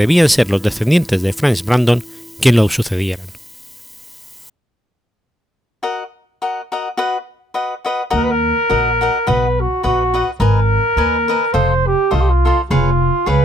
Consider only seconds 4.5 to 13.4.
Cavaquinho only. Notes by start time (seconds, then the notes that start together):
5.83 F#4 A#4 D#5 F#5
6.42 F#4 A#4 D#5 F#5
6.72 F#4 A#4 D#5 F#5
6.97 F#4 B4 D#5 F#5
7.54 F#4 B4 D#5 F#5
7.85 F#4 B4 D#5 F#5
8.10 F#4 A#4 D#5 F#5
8.69 F#4 A#4 D#5 F#5
9.01 F#4 A#4 D#5 F#5
9.27 F#4 B4 D#5 F#5
9.83 F#4 B4 D#5 F#5
10.14 F#4 B4 D#5 F#5
10.40 A#4 B4 D#5 G#5
10.97 A#4 B4 D#5 G#5
11.28 A#4 B4 D#5 G#5
11.54 F4 A4 C5 D#5
12.11 F4 A4 C5 D#5
12.45 F4 A4 C5 D#5
12.71 G#4 B4 C#5 F5
13.26 G#4 B4 C#5 F5